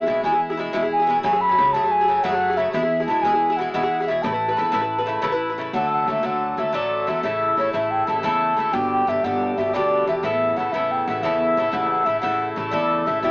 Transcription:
Already playing: E5
0.01 G#3 E4
0.06 B1 B2 G#3 E4 G#4
0.23 E2 B2 G#3 E4 G#4 G#5
0.32 G#3 E4 G#4
0.50 G#3 E4 G#4
0.57 B2 G#3 E4 G#4
0.73 E2 B2 G#3 E4 G#4 E5
0.82 G#3 E4 G#4
0.92 G#5
1.00 G#3 E4 G#4
1.07 B2 G#3 E4 G#4
1.23 F#2 C#3 F#3 A3 G#4 G#5
1.33 F#3 A3 G#4
1.41 B5
1.49 F#3 A3 G#4
1.58 C#2 C#3 F#3 A3 G#4
1.73 F#2 C#3 F#3 A3 G#4 A5
1.83 F#3 A3 G#4
1.91 G#5
2.01 F#3 A3 G#4
2.08 C#3 F#3 A3 G#4
2.17 G#5
2.23 F#2 C#3 F#3 A3 G#4 F#5
2.32 F#3 A3 G#4
2.50 F#3 A3 G#4
2.57 C#3 F#3 A3 G#4 E5
2.73 E2 B2 G#3 E4 G#4 E5
2.83 G#3 E4 G#4
3.00 G#3 E4 G#4
3.07 B1 B2 G#3 E4 A5
3.11 G#4
3.22 E2 B2 G#3 E4 G#5
3.26 G#4
3.33 G#3 E4 G#4
3.50 G#3 E4 G#4
3.57 B2 G#3 F#5
3.61 E4 G#4
3.73 E2 B2 G#3 E4 G#4 F#5
3.83 G#3 E4 G#4
4.00 G#3 E4 G#4
4.07 B2 G#3 E4 E5
4.12 G#4
4.22 A1 C#3 A3 E4 B4 A5
4.32 A3 E4 B4
4.48 A3 B4
4.57 E2 C#3 A3 E4 B4
4.72 A1 C#3 A3 E4 B4
4.82 A3 E4 B4
4.98 A3 B4
5.06 C#3 A3 E4 B4
5.22 A1 C#3 A3 E4 B4
5.32 A3 E4 B4
5.50 A3 E4 B4
5.58 C#3 A3 E4 B4
5.73 D2 D3 F#3 A3 A4 F#5
5.93 F#5
6.07 D2 D3 F#3 A3 A4 E5
6.23 D2 D3 F#3 A3 A4 F#5
6.57 D2 D3 F#3 A3 A4 E5
6.73 A1 D3 F#3 A3 A4 D5
7.07 E2 D3 F#3 A3 A4 E5
7.23 A1 C#3 A3 E4 A4 E5
7.57 A1 C#3 A3 E4 A4 C#5
7.73 A1 C#3 A3 E4 A4 E5
7.91 G5
8.07 A1 C#3 A3 E4 A4 A5
8.23 E2 C#3 A3 E4 A4 A5
8.57 D2 C#3 A3 E4 A4
8.73 G1 B2 D3 D4 G4 G5
8.92 G5
9.07 G1 B2 D3 D4 G4 E5
9.24 G1 B2 D3 D4 G4 F#5
9.58 G1 B2 D3 D4 G4 E5
9.73 D2 B2 D3 D4 G4 D5
10.07 E2 B2 D3 D4 G4 E5
10.23 A1 C#3 B3 E4 A4 E5
10.56 A1 C#3 B3 E4 A4 F#5
10.72 A1 C#3 B3 E4 A4 E5
10.91 G5
11.07 A1 C#3 B3 E4 A4 F#5
11.23 E2 C#3 B3 E4 A4 E5
11.57 A1 C#3 B3 E4 A4
11.72 A1 C#3 A3 E4 A4 F#5
11.91 F#5
12.06 A1 C#3 A3 E4 A4 E5
12.21 A1 C#3 A3 E4 A4 F#5
12.56 A1 C#3 A3 E4 A4
12.71 E2 C#3 A3 E4 A4 D5
13.06 A1 C#3 A3 E4 A4 E5
13.23 E1 B2 G3 E4 G4 E5

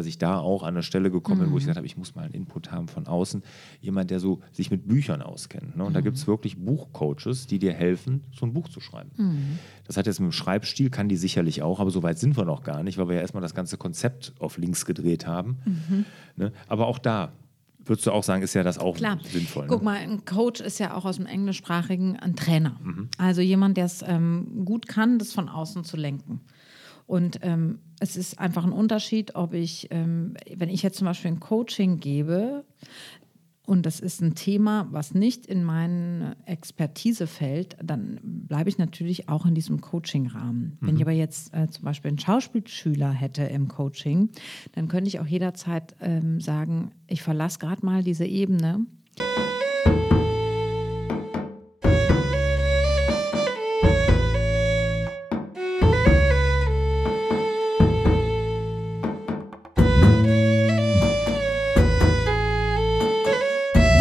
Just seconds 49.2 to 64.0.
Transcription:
Already playing: B4
49.37 darbuka tek, frame drum
49.61 C#5
49.85 A1 A4, darbuka dum, frame drum
50.10 A1, darbuka dum, frame drum
50.48 darbuka ka
51.10 darbuka tek, frame drum
51.34 darbuka tek, frame drum
51.60 darbuka ka
51.84 A1 C#5, frame drum, darbuka dum
52.09 C#2 B4, frame drum
52.33 C#5
52.61 C#5
52.84 D5
52.98 C#5
53.08 D5, darbuka tek, frame drum
53.33 D5, darbuka tek, frame drum
53.47 B4
53.59 A4
53.82 A1 C#5, darbuka dum, frame drum
54.07 A1 B4, darbuka dum, frame drum
54.35 C#5
55.07 darbuka tek
55.32 darbuka tek, frame drum
55.57 F#4
55.81 A1 A4, frame drum, darbuka dum
55.93 B4
56.05 C#2 C#5, frame drum, darbuka dum
56.31 B4
56.61 B4
56.67 A4
57.06 darbuka tek, frame drum
57.31 darbuka tek, frame drum
57.80 A1, darbuka dum, frame drum
57.92 darbuka ka
58.04 A1, darbuka dum, frame drum
58.42 darbuka ka
58.54 darbuka ka
58.79 darbuka ka
59.03 darbuka tek, frame drum
59.28 darbuka tek, frame drum
59.41 darbuka ka
59.53 darbuka tek
59.65 darbuka ka
59.77 A1 B4, riq, darbuka dum, frame drum
60.01 A2, riq, darbuka dum, frame drum
60.28 C#5, riq
60.52 darbuka ka
60.69 E5
60.78 D5
61.01 A1, riq, darbuka tek, frame drum
61.26 C#5, riq, darbuka tek, frame drum
61.52 riq
61.76 A1 B4, riq, darbuka dum, frame drum
62.00 A1, riq, darbuka dum, frame drum
62.26 G#4, riq
62.50 darbuka ka
62.77 A4
63.00 riq, darbuka tek, frame drum
63.24 C#5, riq, darbuka tek, frame drum
63.33 B4
63.41 C#5
63.50 riq
63.74 A1 E5, riq, darbuka dum, frame drum

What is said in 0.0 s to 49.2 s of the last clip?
dass ich da auch an eine Stelle gekommen bin, wo ich Mhm. gesagt habe, ich muss mal einen Input haben von außen. Jemand, der so sich mit Büchern auskennt. Ne? Und Mhm. da gibt es wirklich Buchcoaches, die dir helfen, so ein Buch zu schreiben. Mhm. Das hat jetzt mit dem Schreibstil, kann die sicherlich auch, aber so weit sind wir noch gar nicht, weil wir ja erstmal das ganze Konzept auf links gedreht haben. Mhm. Ne? Aber auch da, würdest du auch sagen, ist ja das auch Klar. sinnvoll. Guck ne? mal, ein Coach ist ja auch aus dem Englischsprachigen ein Trainer. Mhm. Also jemand, der es ähm, gut kann, das von außen zu lenken. Und ähm, es ist einfach ein Unterschied, ob ich, ähm, wenn ich jetzt zum Beispiel ein Coaching gebe, und das ist ein Thema, was nicht in meine Expertise fällt, dann bleibe ich natürlich auch in diesem Coaching-Rahmen. Wenn ich aber jetzt äh, zum Beispiel einen Schauspielschüler hätte im Coaching, dann könnte ich auch jederzeit ähm, sagen, ich verlasse gerade mal diese Ebene